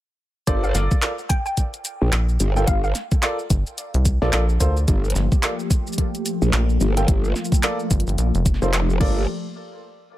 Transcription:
0.47 G1 F4 A4 A#4 C5 D5, kick, closed hi-hat, shaker
0.64 F5, shaker
0.74 G1 F5, snare, closed hi-hat, shaker
0.91 kick, shaker
1.02 F4 A4 A#4 D5, clap, closed hi-hat, shaker
1.19 shaker
1.29 G5, kick, closed hi-hat, shaker
1.46 G5, shaker
1.57 kick, closed hi-hat, shaker
1.74 closed hi-hat, shaker
1.85 closed hi-hat, shaker
2.02 A#1
2.12 A#1, clap, closed hi-hat, shaker
2.29 shaker
2.40 G1, closed hi-hat, shaker
2.56 F4 A4 A#4 G5, shaker
2.67 G1 F5, kick, closed hi-hat, shaker
2.84 F5, shaker
2.95 snare, closed hi-hat, shaker
3.11 kick, closed hi-hat, shaker
3.23 F4 A4 A#4 D5, clap, closed hi-hat, shaker
3.39 shaker
3.50 G1, kick, closed hi-hat, shaker
3.67 shaker
3.78 closed hi-hat, shaker
3.94 C2, closed hi-hat, shaker
4.05 kick, closed hi-hat, shaker
4.22 A#1 F4 A4 A#4 D5, snare
4.33 A#1 F4 A4 A#4 D5, clap, closed hi-hat, shaker
4.49 shaker
4.60 D2 F4 A4 A#4 C5, kick, closed hi-hat, shaker
4.77 shaker
4.88 G1 F3 A3 A#3 G4, kick, closed hi-hat, shaker
5.05 shaker
5.10 closed hi-hat
5.15 G1, snare, shaker
5.32 kick, shaker
5.43 F4 A4 A#4 D5, clap, closed hi-hat, shaker
5.60 shaker
5.70 kick, closed hi-hat, shaker
5.87 shaker
5.93 shaker
5.98 kick, closed hi-hat
6.15 closed hi-hat, shaker
6.26 closed hi-hat, shaker
6.42 A#1, shaker
6.53 A#1, clap, closed hi-hat, shaker
6.70 shaker
6.81 G1, shaker
6.97 F4 A4 A#4 G5, closed hi-hat, shaker
7.08 G1 F4, kick, closed hi-hat, shaker
7.25 shaker
7.36 snare, shaker
7.45 shaker
7.52 kick, closed hi-hat, shaker
7.54 shaker
7.63 F4 A4 A#4 D5, clap, closed hi-hat, shaker
7.80 shaker
7.91 G1, kick, closed hi-hat, shaker
8.00 closed hi-hat
8.07 G1, closed hi-hat, shaker
8.18 A#1, closed hi-hat, shaker
8.35 F1, closed hi-hat, shaker
8.46 kick, closed hi-hat, shaker
8.54 snare
8.62 F1 F4 A4 A#4 C5, shaker
8.73 clap, closed hi-hat, shaker
8.90 shaker
9.00 G1 F3 A3 A#3 F4 G4 A4 A#4 D5, kick, crash

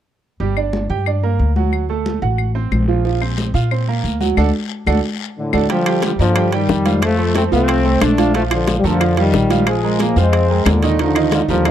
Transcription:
0.40 G1 G3 G4, high conga
0.57 D4 D5, high conga, claves
0.73 high conga
0.90 G2 G4 G5, high conga
1.06 D4 D5, high conga, claves
1.23 A#3 A#4, high conga
1.39 D2, high conga
1.56 F#3 F#4, high conga
1.72 high conga, claves
1.89 A3 A4, high conga
2.06 high conga
2.22 A1 F#4 F#5, high conga
2.38 high conga, claves
2.55 C4 C5, high conga
2.72 A#1, high conga, claves
2.88 F3 F4
3.05 F3 F4, high conga, long guiro
3.21 C4 C5, high conga, claves
3.38 high conga, short guiro
3.54 A#2 F4 F5, high conga, short guiro
3.71 C4 C5, high conga, long guiro, claves
3.88 A#3 A#4, high conga
4.04 D2, high conga, short guiro
4.20 F#3 F#4, high conga, short guiro
4.37 D2 D4 F#4 A4, high conga, long guiro, claves
4.87 D2 D4 F#4 A4, high conga, long guiro, claves
5.39 A2 D3
5.53 D2 D4 F#4 A4, high conga, long guiro, claves
5.70 D3 F3 G3 G4 G5, high bongo, high conga, high timbale, long guiro
5.86 G3 G4 G5, high bongo, high conga, high timbale, claves
6.02 D3 F3, high bongo, high conga, high timbale, short guiro
6.19 G2 D3 F3 A#3 A#4 D5, high bongo, high conga, short guiro
6.36 G3 G4 G5, high bongo, high conga, high timbale, long guiro, claves
6.52 D#3 G3 G4 G5, high bongo, high conga, high timbale
6.69 F2, high bongo, low bongo, high conga, short guiro
6.85 F3 F4 F5, high conga, high timbale, short guiro
7.02 F3 A3, high bongo, high conga, high timbale, long guiro, claves
7.18 A3 A4 C5, high bongo, high conga
7.35 A3 C4 A4 C5, high bongo, high conga, high timbale, short guiro
7.51 C2 F3 A3 C4 F4 F5, high conga, short guiro
7.68 high bongo, high conga, high timbale, long guiro, claves
7.85 A3 A4 C5, high bongo, high conga
8.01 A#1 A3 D4, high bongo, low bongo, high conga, high timbale, short guiro, claves
8.17 F3 F4 F5, high bongo, high conga, high timbale, short guiro
8.34 F3 A3 F4 F5, high bongo, high conga, high timbale, long guiro
8.51 D3 F3 F4 F5, high bongo, high conga, high timbale, claves
8.67 high bongo, high conga, high timbale, short guiro
8.78 G3
8.84 F2 D3 F3 A3 A4 A#4, high bongo, high conga, short guiro
9.00 F3 F4 F5, high bongo, high conga, high timbale, long guiro, claves
9.17 D#3 F3 G3 F4 F5, high bongo, high conga, high timbale
9.34 A#1, high bongo, low bongo, high conga, short guiro
9.50 F3 F4 F5, high conga, high timbale, short guiro
9.67 F3 G#3, high bongo, high timbale, long guiro, claves
9.83 G#3 G#4 A#4, high bongo, high conga
9.99 F3 G#3 A#3 G#4 A#4, high bongo, high conga, high timbale, short guiro
10.16 F2 F3 G#3 C4 F4 F5, short guiro
10.33 high bongo, high conga, high timbale, long guiro, claves
10.49 G#3 G#4 A#4, high bongo, high conga
10.65 D#2 A#2 D3, high bongo, low bongo, high conga, high timbale, low timbale, short guiro, claves
10.83 D#3 D#4 D#5, high bongo, high timbale, short guiro
10.99 D3 D#3 F3 D#4 D#5, high bongo, high timbale, long guiro
11.15 D#3 D#4 D#5, high bongo, high conga, high timbale, claves
11.32 D3 F3, high bongo, high conga, high timbale, short guiro
11.48 D#2 D3 F3 G3 G4 A#4, high bongo, high conga, short guiro
11.65 D#3 D#4 D#5, high bongo, high conga, high timbale, long guiro, claves

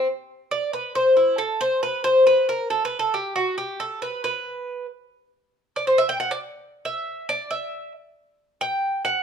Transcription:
0.51 D5
0.73 B4
0.95 C5
1.17 E4
1.38 A4
1.61 C5
1.83 B4
2.04 C5
2.27 B4
2.49 A#4
2.70 A4
2.85 B4
2.99 A4
3.14 G4
3.36 F#4
3.58 G4
3.80 A4
4.02 B4
4.24 B4
5.76 D5
5.87 C5
5.98 E5
6.09 G5
6.20 F#5
6.31 D5
6.85 E5
7.29 D5
7.51 E5
8.61 G5
9.05 F#5

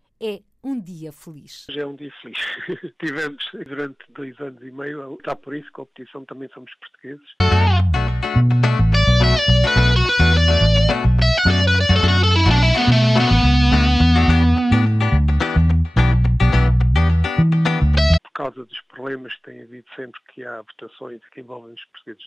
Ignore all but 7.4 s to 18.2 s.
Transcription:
Already playing: A4
7.40 A3 D4 F#4
7.51 F#2 B2 A3 D4 F#4
7.67 muted clean electric guitar stroke
7.79 muted clean electric guitar stroke
7.94 B1 A3 D4 F#4
8.07 muted clean electric guitar stroke
8.23 A3 D4 F#4
8.35 B2
8.51 muted clean electric guitar stroke
8.63 B2 A3 D4 F#4
8.79 A1, muted clean electric guitar stroke
8.92 D5, muted clean electric guitar stroke
9.07 B1
9.20 B2 A3 D4 F#4 E5
9.39 D5
9.48 B1, muted clean electric guitar stroke
9.64 A3 D4 F#4 B4
9.76 B1 B2 A3 D4 F#4
9.92 muted clean electric guitar stroke
9.96 F#4
10.05 muted clean electric guitar stroke
10.09 B4
10.19 E2 A3 D4 F#4
10.33 D5, muted clean electric guitar stroke
10.48 A3 D4 F#4
10.60 A1
10.76 muted clean electric guitar stroke
10.89 B2 A3 D4 F#4
11.04 B1, muted clean electric guitar stroke
11.19 E5, muted clean electric guitar stroke
11.37 F#5
11.45 F#2 B2 A3 D4 F#4
11.51 D5
11.62 muted clean electric guitar stroke
11.67 B4
11.74 muted clean electric guitar stroke
11.80 D5
11.89 F#2 A3 D4 F#4
11.96 A4
12.02 F#2 B2 A3 D4 F#4
12.08 F#4
12.18 muted clean electric guitar stroke
12.23 A4
12.30 muted clean electric guitar stroke
12.36 E4
12.46 B1 A3 D4 F#4
12.51 D4
12.59 E4, muted clean electric guitar stroke
12.75 A3 B3 D4 F#4
12.87 B2
12.92 A3
13.04 muted clean electric guitar stroke
13.16 B2 A3 D4 F#4
13.20 B3
13.30 A1, muted clean electric guitar stroke
13.43 C#2, muted clean electric guitar stroke
13.71 D2 B2 A3 D4 F#4
13.87 muted clean electric guitar stroke
14.00 E2, muted clean electric guitar stroke
14.16 A3 D4 F#4
14.28 E2 E3 B3 D4 G4
14.44 muted clean electric guitar stroke
14.57 muted clean electric guitar stroke
14.71 A2 B3 D4 G4
14.85 muted clean electric guitar stroke
15.01 B3 D4 G4
15.12 D2
15.29 muted clean electric guitar stroke
15.40 E3 B3 D4 G4
15.56 E2, muted clean electric guitar stroke
15.70 muted clean electric guitar stroke
15.96 B1 E3 B3 D4 G4
16.13 muted clean electric guitar stroke
16.25 muted clean electric guitar stroke
16.40 B1 B3 D4 G4
16.53 B1 E3 B3 D4 G4
16.67 muted clean electric guitar stroke
16.80 muted clean electric guitar stroke
16.96 E2 B3 D4 G4
17.09 muted clean electric guitar stroke
17.24 B3 D4 G4
17.38 E3
17.52 muted clean electric guitar stroke
17.65 E3 B3 D4 G4
17.80 D2, muted clean electric guitar stroke
17.94 muted clean electric guitar stroke
17.98 E5
18.10 E2 E5

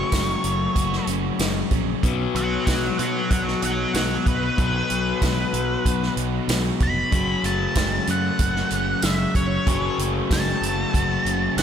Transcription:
Already playing: F#2 C#3 F#3 A3 C#4 F#4 C#5
0.11 F#1 F#3, kick, snare, closed hi-hat, tambourine
0.44 F#1 A3, closed hi-hat
0.75 F#1 F#4, kick, closed hi-hat
0.93 snare
1.07 F#1 C#4, closed hi-hat
1.39 F#1 F#3, snare, closed hi-hat, tambourine
1.71 A#1 C#4, kick, closed hi-hat
2.03 B1 B2 F#3 B3, kick, closed hi-hat
2.35 B1 B3 C#5 F#5, closed hi-hat
2.66 B1 F#3 C#5 F#5, kick, snare, closed hi-hat, tambourine
2.99 B2 B3 C#5 F#5, closed hi-hat
3.31 B1 F#4 C#5 F#5, kick, closed hi-hat
3.48 snare
3.62 B1 D#4 C#5 F#5, closed hi-hat
3.94 B1 F#3 C#5 F#5, snare, closed hi-hat, tambourine
4.26 B1 D#4 B4, kick, closed hi-hat
4.58 B1 B2 F#3 B3, kick, closed hi-hat
4.90 B1 B3, closed hi-hat
5.21 B1 F#3, kick, snare, closed hi-hat, tambourine
5.53 B1 B3, closed hi-hat
5.85 B1 F#4, kick, closed hi-hat
6.03 snare
6.17 B1 D#4, closed hi-hat
6.48 B1 F#3, snare, closed hi-hat, tambourine
6.80 F1 D#4 B5, kick, closed hi-hat
7.12 F#1 F#2 C#3 F#3, kick, closed hi-hat
7.43 F#1 A3 A5, closed hi-hat
7.76 F#1 F#3, kick, snare, closed hi-hat, tambourine
8.07 F#2 A3 F#5, closed hi-hat
8.39 F#1 F#4, kick, closed hi-hat
8.56 snare
8.71 F#1 C#4, closed hi-hat
9.02 F#1 F#3 E5, snare, closed hi-hat, tambourine
9.35 F#1 C#4 C#5, kick, closed hi-hat
9.67 F#1 F#2 C#3 F#3, kick, closed hi-hat
9.98 F#1 A3, closed hi-hat
10.30 F#1 F#3 A5, kick, snare, closed hi-hat, tambourine
10.61 F#1 A3, closed hi-hat
10.94 F#1 F#4, kick, closed hi-hat
11.25 F#1 C#4, closed hi-hat
11.57 F#1 F#3 F#5, snare, closed hi-hat, tambourine

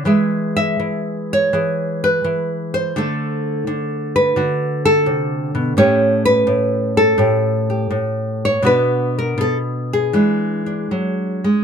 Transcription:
0.05 E3 G#3 G#4 E5
0.57 E5
0.80 E3
1.33 C#5
1.53 E3 G#4
2.04 B4
2.24 E3
2.74 C5
2.96 D3 A3 A4
3.67 D3
4.16 B4
4.36 D3 F#4
4.85 A4
5.06 C3
5.55 B2
5.77 A2 A3 C#4 G4 C#5
6.25 B4
6.47 A2
6.97 A4
7.18 A2 G4
7.70 G4
7.90 A2
8.45 C#5
8.62 B2 B3 D4 F#4 B4
9.19 A#4
9.38 B2 A4
9.93 G#4
10.13 E3 G#3 D4
10.66 D4
10.91 F#3
11.44 G#3

